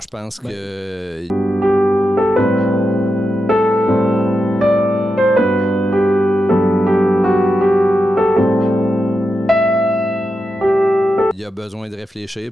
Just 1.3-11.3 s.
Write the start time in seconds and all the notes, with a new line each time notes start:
Already playing: G2 F#3 B3 F#4 G4 B4
1.62 G4
2.18 A4
2.37 A2 G3 C4 B4
3.49 A4
3.87 A2 G3 C4
4.61 D5
5.18 C5
5.37 G2 B3 F#4 B4
5.93 G4
6.50 G2 F#3 B3 A4
6.87 G4
7.24 F#4
7.61 G4
8.17 A4
8.36 A2 G3 C4 A4
9.49 E5
10.61 G4
11.18 A4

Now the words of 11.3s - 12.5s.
qu'il a besoin de réfléchir